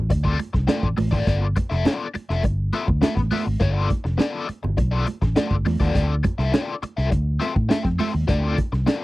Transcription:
0.10 D2, muted overdriven electric guitar stroke, kick, closed hi-hat, muted conga
0.24 C4 F4 A4 D5, kick
0.38 muted overdriven electric guitar stroke, closed hi-hat, muted conga
0.53 C2, muted overdriven electric guitar stroke, kick, snare
0.67 C4 F4 A4 D5, snare, closed hi-hat, high conga
0.83 A1, kick
0.97 A1, muted overdriven electric guitar stroke, open hi-hat, high conga
1.11 G#1 C4 F4 A4 D5, kick
1.26 G1 B3 F4 A4 D5, kick, closed hi-hat
1.56 muted overdriven electric guitar stroke, kick, closed hi-hat, muted conga
1.70 F1 B3 F4 A4 E5, snare
1.85 B3 F4 A4 D5, snare, closed hi-hat, high conga
2.14 muted overdriven electric guitar stroke, muted fingered electric bass stroke, closed hi-hat, muted conga
2.29 F1 B3 F4 A4 E5, snare
2.43 G1, muted overdriven electric guitar stroke, kick, closed hi-hat, muted conga
2.73 B3 F4 A4 E5, closed hi-hat, muted conga
2.88 D2, muted overdriven electric guitar stroke, kick
3.01 B3 F4 A4 E5, muted fingered electric bass stroke, snare, closed hi-hat, high conga
3.16 A1, muted overdriven electric guitar stroke, kick, snare
3.31 B3 F4 A4 E5, open hi-hat, high conga
3.46 G#1, muted overdriven electric guitar stroke
3.60 G1 A#3 E4 G#4 C#5, kick, closed hi-hat
3.71 B3 F4 A4 D5
3.90 kick, closed hi-hat, muted conga
4.04 F1, muted overdriven electric guitar stroke, snare
4.18 B3 F4 A4 D5, snare, closed hi-hat, high conga
4.47 muted overdriven electric guitar stroke, muted fingered electric bass stroke, closed hi-hat, muted conga
4.63 G1, muted overdriven electric guitar stroke, low conga
4.77 B1, muted overdriven electric guitar stroke, kick, closed hi-hat, muted conga
4.91 B3 F4 A4 D5
5.06 muted overdriven electric guitar stroke, closed hi-hat, muted conga
5.22 A1, muted overdriven electric guitar stroke, kick, snare
5.36 B3 F4 A4 D5, snare, closed hi-hat, high conga
5.51 G1, kick
5.65 E2, muted overdriven electric guitar stroke, snare, open hi-hat, high conga
5.80 D#2 B3 F4 A4 D5, kick
5.94 D2 C4 F4 A4 D5, kick, closed hi-hat
6.23 muted overdriven electric guitar stroke, kick, closed hi-hat, muted conga
6.38 C2 C4 F4 A4 E5, snare
6.52 C4 F4 A4 D5, snare, closed hi-hat, high conga
6.82 muted overdriven electric guitar stroke, muted fingered electric bass stroke, closed hi-hat, muted conga
6.97 C2 C4 F4 A4 E5, snare
7.10 D2, muted overdriven electric guitar stroke, kick, closed hi-hat, muted conga
7.40 C4 F4 A4 E5, closed hi-hat, muted conga
7.54 A2, muted overdriven electric guitar stroke, kick
7.69 C4 F4 A4 E5, muted fingered electric bass stroke, snare, closed hi-hat, high conga
7.84 F2, muted overdriven electric guitar stroke, kick, snare
7.99 C4 F4 A4 E5, open hi-hat, high conga
8.13 D#2, muted overdriven electric guitar stroke
8.28 D2 C4 F4 A4 D5, kick, closed hi-hat
8.58 kick, closed hi-hat, muted conga
8.72 C2, muted overdriven electric guitar stroke, snare
8.86 C4 F4 A4 D5, snare, closed hi-hat, high conga

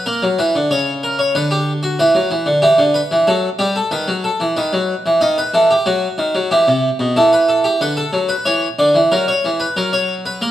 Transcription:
0.06 A#3 A#4
0.22 F#3
0.39 E3 B4
0.55 D3
0.71 C#3 C#5
1.03 A#4
1.19 C#5
1.35 D3 B4
1.51 G4
1.83 F#4
1.99 E3 B4
2.15 F#3
2.30 E3
2.46 D3
2.62 E3 G4
2.78 D3
2.94 B4
3.11 E3
3.27 F#3 A4
3.59 G3 G4
3.76 A4
3.91 D#3 B4
4.08 F#3
4.24 A4
4.40 E3
4.57 D#3 B4
4.73 F#3
5.06 E3
5.21 D#3 D#5
5.38 B4
5.54 E3 A4
5.71 G4
5.86 F#3 F#4
6.18 D#3
6.35 F#3
6.51 E3 G4
6.68 C3
6.99 B2
7.16 E3 A4
7.33 B4
7.49 A4
7.64 G4
7.81 D3 B4
7.97 A4
8.13 F#3
8.29 B4
8.45 E3 C#5
8.79 D3 D5
8.95 E3
9.12 F#3 A#4
9.28 C#5
9.45 E3
9.60 B4
9.77 F#3 A#4
9.93 C#5
10.26 B4
10.41 A#3 A#4

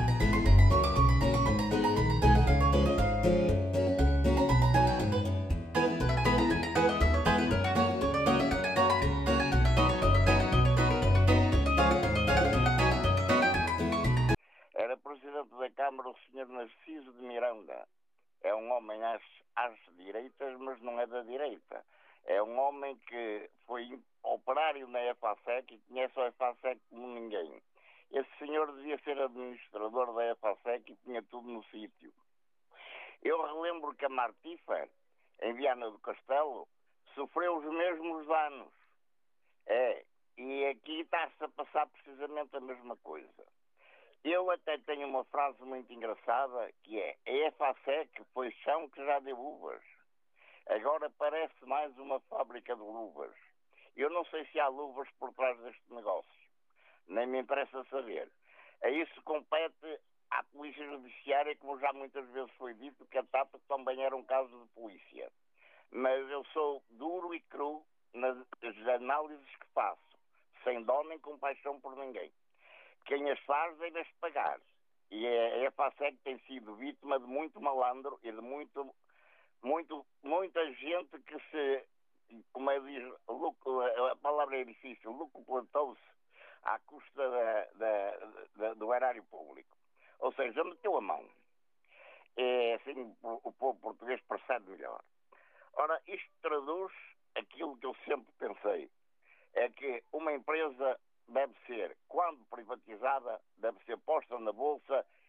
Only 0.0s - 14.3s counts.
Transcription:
Already playing: A#1 B2
0.08 A#5
0.20 G#1 E3 G#3 B3 E4 B5
0.33 B3 E4 C6
0.46 F#1 F#2 A#5
0.59 B5
0.70 C#2 F#3 A#3 C#4 F#4 C#6
0.84 D6
0.96 B1 C#3 C#6
1.09 B5
1.21 A#1 F#3 A#3 C#4 F#4 A#5
1.34 C#4 F#4 C#6
1.46 G#1 G#2 B5
1.59 A#5
1.71 G#3 B3 D#4 G#4 F#5
1.84 A#5
1.96 A#1 D#3 B5
2.10 A#5
2.22 B1 G#3 B3 D#4 G#4 G#5
2.35 D#4 G#4 F#5
2.47 C#2 C#3 F5
2.61 C#5
2.72 F3 G#3 C#4 F4 B4
2.86 C#4 F4 D#5
2.98 G#1 G#2 F5
3.23 F3 G#3 C#4 F4
3.48 F#2
3.73 F#3 A#3 C#4 F#4
3.87 C#4 F#4
3.98 C#2 C#3 F#5
4.24 F#3 A#3 C#4 F#4
4.37 C#4 F#4 A#5
4.49 B1 B2 B5
4.62 A#5
4.74 F#3 B3 D#4 F#4 G#5
4.87 G5
4.99 F#2 G#2 F#5
5.12 B4
5.25 F#2
5.50 E2
5.75 E3 G#3 B3 E4 B4 G#5
5.87 B3 E4
6.00 B1 B2 B4
6.09 E5
6.17 G#5
6.24 E3 G#3 B3 E4 B4 G#5 B5
6.38 B3 E4 A#5
6.50 E2 G#5
6.63 A#5
6.75 E3 G#3 B3 E4 B4 F#5 G#5
6.89 D#5
7.00 D#2 B2 E5
7.14 C#5
7.25 E2 E3 G#3 B3 E4 B4 C5 G#5
7.38 B3 E4 B4
7.51 F#2 A#4
7.64 F#4
7.75 F#3 A#3 C#4 F#4 C#5 F#5
7.89 C#4 F#4
8.01 C#2 C#3 C#5
8.14 D5
8.26 F#3 A#3 C#4 F#4 C#5 D#5 F#5
8.39 C#4 F#4 E5
8.51 F#2 F#5
8.64 G#5
8.76 F#3 A#3 C#4 F#4 C#5 F#5 A#5
8.90 B5
9.02 C#2 C#3 A#5
9.26 F#3 A#3 C#4 F#4 C#5 F#5
9.40 G#5
9.52 B1 B2 F#5
9.65 E5
9.77 F#3 B3 D#4 F#4 D#5 B5
9.89 C#5
10.02 F#1 F#2 D#5
10.14 E5
10.26 F#3 B3 D#4 F#4 D#5 G#5 B5
10.40 F#5
10.52 B1 B2 D#5
10.65 C#5
10.76 F#3 B3 D#4 F#4 B4 D#5 B5
10.90 A#4
11.02 F#1 F#2 B4
11.15 F#4
11.27 F#3 B3 D#4 F#4 D#5 B5
11.52 C#2 C#3 C#5
11.66 D#5
11.77 F3 G#3 C#4 F4 C#5 F5 G#5
11.90 C#4 F4 F#5
12.03 D#2 G#2 F5
12.15 D#5
12.27 C#2 F3 G#3 C#4 F4 C#5 F5 G#5
12.37 F4 F#5
12.42 C#4 F5
12.53 B1 B2 D#5
12.66 F#5
12.78 F#3 B3 D#4 F#4 D#5 G#5 B5
12.91 D#4 F#4 E5
13.04 F#2 D#5
13.17 E5
13.28 F#3 B3 D#4 F#4 D#5 F#5 B5
13.41 F#4 G5
13.54 E2 G#5
13.67 B5
13.78 E3 G#3 B3 E4
13.92 C#6
14.04 B1 B2 B5
14.17 A#5
14.29 E3 G#3 B3 E4 G#5

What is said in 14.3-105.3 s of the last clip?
era presidente da Câmara o Sr. Narciso de Miranda, é um homem às, às direitas, mas não é da direita. É um homem que foi operário na EFASEC e conhece a EFASEC como ninguém. Esse senhor devia ser administrador da EFASEC e tinha tudo no sítio. Eu relembro que a Martifa, em Viana do Castelo, sofreu os mesmos danos. É, e aqui está-se a passar precisamente a mesma coisa. Eu até tenho uma frase muito engraçada que é a EFASEC foi chão que já deu uvas. Agora parece mais uma fábrica de luvas. Eu não sei se há luvas por trás deste negócio. Nem me interessa saber. A isso compete à Polícia Judiciária, como já muitas vezes foi dito, que a TAP também era um caso de polícia. Mas eu sou duro e cru nas análises que faço, sem dó nem compaixão por ninguém. Quem as faz deve-as pagar. E a EFASEC tem sido vítima de muito malandro e de muito, muito, muita gente que se, como é diz, a palavra é difícil, lucuplantou-se à custa da, da, da, do erário público. Ou seja, meteu a mão. É assim o povo português percebe melhor. Ora, isto traduz aquilo que eu sempre pensei. É que uma empresa deve ser, quando privatizada, deve ser posta na Bolsa